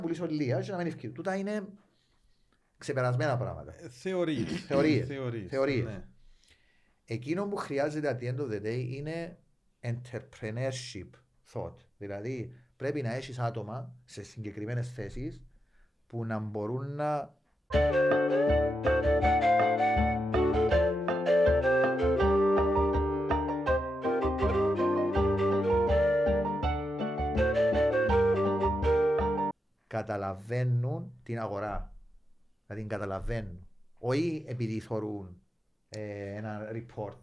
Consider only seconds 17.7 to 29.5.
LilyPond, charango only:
\new Staff \with { instrumentName = "Charango" } { \time 2/4 \key g \minor \tempo 4 = 81 <a' d'' fis''>8 <a' d'' fis''>16 <d'' fis''>16 <a' d'' fis''>8 <a' d'' fis''>16 <d'' fis''>16 | <a' d'' fis''>8 <a' d'' fis''>16 <d'' fis''>16 <a' d'' fis''>8 <a' d'' fis''>16 <d'' fis''>16 | <a' c'' f''>8 <a' c'' f''>16 <c'' f''>16 <a' c'' f''>8 <a' c'' f''>16 <c'' f''>16 | <g' bes' d'' g'' bes''>8 <bes' d'' g'' bes''>16 <bes' d'' bes''>16 <bes' d'' g'' bes''>8 <bes' d'' g'' bes''>16 <bes' d'' bes''>16 |
<g' c'' ees'' g'' c'''>8 <c'' ees'' g'' c'''>16 <c'' ees'' c'''>16 <c'' ees'' g'' c'''>8 <c'' ees'' g'' c'''>16 <c'' ees'' c'''>16 | <g' bes' d'' g'' bes''>8 <bes' d'' g'' bes''>16 <bes' d'' bes''>16 <bes' d'' g'' bes''>8 <bes' d'' g'' bes''>16 <bes' d'' bes''>16 | <a' d'' fis''>8 <a' d'' fis''>16 <d'' fis''>16 <a' d'' fis''>8 <a' d'' fis''>16 <d'' fis''>16 | <g' bes' d'' g'' bes''>8 <bes' d'' g'' bes''>16 <bes' d'' bes''>16 <bes' d'' g'' bes''>8 <bes' d'' g'' bes''>16 <bes' d'' bes''>16 | }